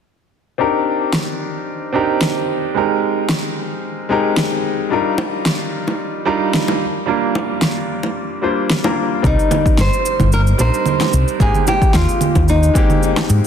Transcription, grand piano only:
0.58 C4 D4 D#4 G4 A#4
1.93 C4 D4 D#4 G4 A#4
2.74 G#3 C4 D#4 G4 A#4
4.09 G#3 C4 D#4 G4 A#4
4.90 G3 D4 D#4 F4 A#4
6.25 G3 D4 D#4 F4 A#4
7.06 G3 A#3 D4 F4 A#4
8.42 G3 A#3 D4 F4 C5
8.84 G3 A#3 D4 F4 A#4
9.22 G3 C4 D#4 A#4 D5
10.58 G3 C4 D4 D#4 A#4
11.39 G#3 A#3 C4 D#4 G4
12.74 G#3 A#3 C4 D#4 G4

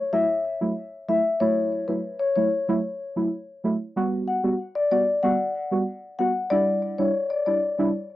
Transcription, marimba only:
0.13 E5
1.08 E5
1.40 C#5
1.88 B4
2.20 C#5
2.36 C#5
4.28 F#5
4.75 D5
4.91 D5
5.23 F#5
6.19 F#5
6.50 D5
6.98 C#5
7.30 D5
7.46 D5

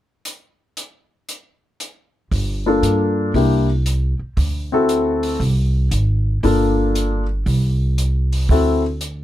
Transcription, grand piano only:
2.66 A#3 D4 F4 A4
3.35 A#3 D4 E4 G4
4.72 C4 E4 F#4 A4
6.43 A#3 D4 F4 A4
8.51 C4 E4 F#4 A4

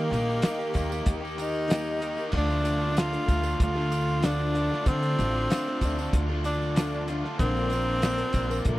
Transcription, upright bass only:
0.12 A#1
0.76 D#2
1.06 D#2
2.34 D2
3.28 D2
3.60 D2
4.86 D3
5.19 A1
5.82 D2
6.13 D2
7.40 A#1
8.34 A#1
8.66 A#1

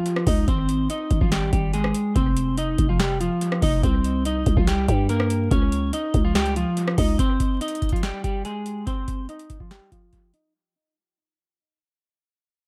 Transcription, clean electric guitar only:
Already playing: F3 F4
0.27 D#4 D#5
0.48 C4 C5
0.90 D#4 D#5
1.21 F3 F4
1.32 G3 G4
1.53 G3 G4
1.74 G#3 G#4
2.16 C4 C5
2.58 D#4 D#5
2.89 F3 F4
3.00 G3 G4
3.20 F3 F4
3.62 D#4 D#5
3.83 C4 C5
4.25 D#4 D#5
4.57 F3 F4
4.67 G3 G4
4.88 G3 G4
5.09 A#3 A#4
5.51 C#4 C#5
5.93 D#4 D#5
6.25 F3 F4
6.35 G3 G4
6.56 F3 F4
6.98 D#4 D#5
7.19 C4 C5
7.61 D#4 D#5
7.93 F3 F4
8.03 G3 G4
8.24 G3 G4
8.45 G#3 G#4
8.87 C4 C5
9.29 D#4 D#5
9.60 F3 F4
9.71 G3 G4
9.92 F3 F4
10.34 D#4 D#5

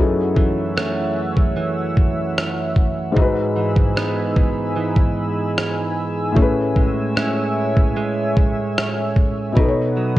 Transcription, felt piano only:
Already playing: F#3 C#4 D#4 E4 B4
0.00 G#4 A4
3.12 G#2 G#3
3.17 D#4 F#4
3.22 B4
6.32 A2 A3
6.37 C#4 G#4
6.42 B4
9.52 B2 B3
9.57 D#4 A4
9.62 B4
9.68 C#5

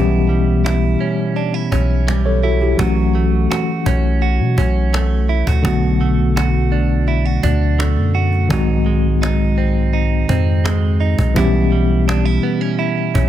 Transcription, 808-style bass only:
Already playing: B1
1.72 B1
2.79 B1
3.86 B1
4.40 B2
4.58 B1
5.47 D2
5.65 B1
7.43 D2
7.97 F#2
8.50 B1
10.29 F2
11.19 B1
11.36 B1
13.15 B1

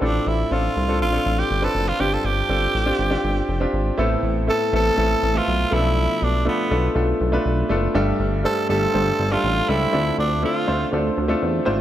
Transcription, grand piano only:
0.01 A2 C4 D4 F4 A4
0.51 C4 D4 F4 A4
0.88 C4 D4 F4 A4
1.13 C4 D4 F4 A4
1.62 C4 D4 F4 B4
1.99 G2 C4 D4 F4 G4
2.49 C4 D4 F4 A4
2.86 C4 D4 F4 G4
3.10 C4 D4 F4 G4
3.60 C4 D4 F4 G4
3.98 A2 A3 B3 C4 E4 A4
4.47 A3 B3 C4 E4 A4
4.73 A3 B3 C4 E4 A4
4.97 A3 B3 C4 E4 A4
5.34 A3 B3 C4 A4 E5
5.71 B2 F3 A3 B3 C#4 A4
5.77 D4
6.45 A3 B3 D4 F4 A4
6.70 A3 B3 D4 F4 A4
6.95 A3 B3 D4 F4 A4
7.32 A3 B3 D4 F4 B4
7.69 A3 B3 D4 F4 A4
7.94 G2 G3 A3 D4 G4 A4
8.44 G3 A3 D4 G4 C5
8.69 G3 A3 D4 G4 A4
8.93 G3 A3 D4 G4 C5
9.31 G3 A3 D4 G4 A4
9.68 G3 A3 D4 G4 A4
9.93 D3 A3 C4 D4 F4 A4
10.43 A3 C4 D4 F4 A4
10.67 A3 C4 D4 F4 C5
10.92 A3 C4 D4 F4 A4
11.28 A3 C4 D4 F4 A4
11.65 A3 C4 D4 F4 C5

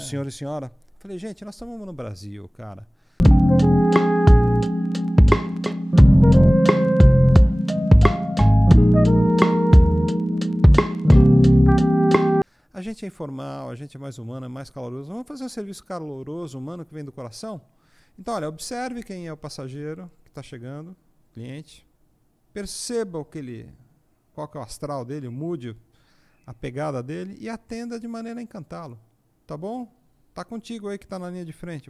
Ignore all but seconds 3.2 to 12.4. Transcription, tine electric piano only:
3.20 F3 G#3
3.26 C4 D4
3.31 G5
5.93 F3 G#3
5.99 D3 C4
6.04 G3
7.70 D#5
8.03 F5
8.39 G#5
8.67 F3 G#3
8.73 A#3 D#4
8.78 G#4
11.05 D#3 G3
11.10 E3 A#3 C4
11.16 G4

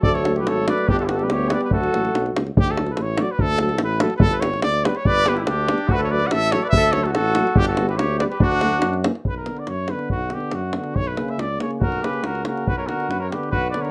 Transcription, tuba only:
0.06 D2
0.48 G#1
0.89 G1
1.31 D2
1.72 D2
1.93 A1
2.14 B1
2.34 C#2
2.55 D2
2.97 A1
3.39 D2
3.81 A1
4.22 G1
4.64 D2
5.07 G1
5.48 D2
5.90 D2
6.32 A1
6.74 D2
7.17 A1
7.58 G1
8.01 D2
8.42 D2
8.84 F#2
9.25 B1
9.69 F#2
10.11 B1
10.54 F#2
10.95 B1
11.37 C#2
11.80 B1
12.22 C#2
12.65 B1
13.09 F#2
13.51 B1

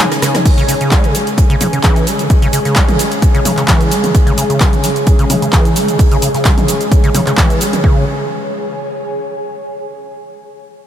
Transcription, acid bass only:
0.22 C#3
0.35 C#4
0.58 C#3
0.68 C#3
0.81 C#3
0.92 G#3
1.04 C#3
1.15 G#3
1.50 C#3
1.61 C#3
1.73 C#3
1.84 E3
2.07 G#3
2.19 C#3
2.42 C#3
2.53 C#3
2.65 C#3
2.76 G#3
2.88 C#3
2.99 G#3
3.35 C#3
3.45 C#3
3.58 C#3
3.68 E3
3.91 G#3
4.04 C#3
4.27 C#3
4.38 C#3
4.50 C#3
4.61 G#3
4.73 C#3
4.84 G#3
5.19 C#3
5.30 C#3
5.42 C#3
5.53 E3
5.76 G#3
5.88 C#3
6.12 C#3
6.22 C#3
6.35 C#3
6.45 G#3
6.58 C#3
6.68 G#3
7.04 C#3
7.15 C#3
7.27 C#3
7.38 E3
7.61 G#3
7.73 C#3
7.84 C#3

